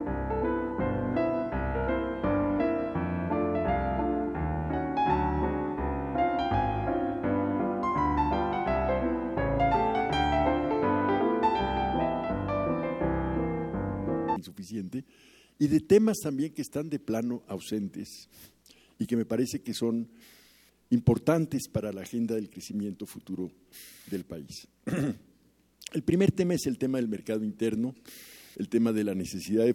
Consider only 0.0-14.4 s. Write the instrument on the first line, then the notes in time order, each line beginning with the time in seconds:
grand piano
0.06 C2
0.30 A4
0.42 B3 C4 E4 B4
0.78 G1 B2 C5
1.14 B3 C4 E4 E5
1.52 C2
1.75 A#4
1.87 A#3 C4 E4 C5
2.23 G1 G2 D5
2.59 A#3 C4 E4 E5
2.95 F2
3.30 A3 D4 F4 D5
3.55 E5
3.65 C2 F5
3.98 A3 D4 F4
4.35 D#2
4.70 C#4 D#4 F#4 F#5
4.97 G#5
5.06 D2 F#3 A5
5.42 G#3 C4 D4 F#4
5.78 C#2
6.14 C4 C#4 D#4 F4 F5
6.39 G5
6.51 G#1 G#5
6.87 C4 C#4 D#4 F4
7.23 G2 B3
7.59 G3 B3 F4
7.83 C6
7.95 D2 B5
8.17 A5
8.31 G3 B3 F4 G5
8.53 F#5
8.66 C2 E5
8.89 C5
9.01 B3 C4 E4
9.37 A1 C#3 C#5
9.60 F5
9.71 A3 C#4 G4 A5
9.95 F#5
10.09 D2 G5
10.32 E5
10.45 C4 D4 F4 C5
10.71 A4
10.82 G2 B3 B4
11.09 G4
11.20 A3 B3 E4 F4 G4
11.43 A5
11.55 C2 G5
11.77 F#5 G5
11.93 E3 B3 C4
11.99 D#5 E5
12.24 E5
12.30 G1
12.48 D5
12.66 E3 B3 C4
12.83 C5
13.01 C2 E3
13.36 E3 A#3 C4
13.74 G1
14.07 E3 A#3 C4
14.28 A5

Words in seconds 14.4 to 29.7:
insuficiente, y de temas también que están de plano ausentes y que me parece que son importantes para la agenda del crecimiento futuro del país. El primer tema es el tema del mercado interno, el tema de la necesidad de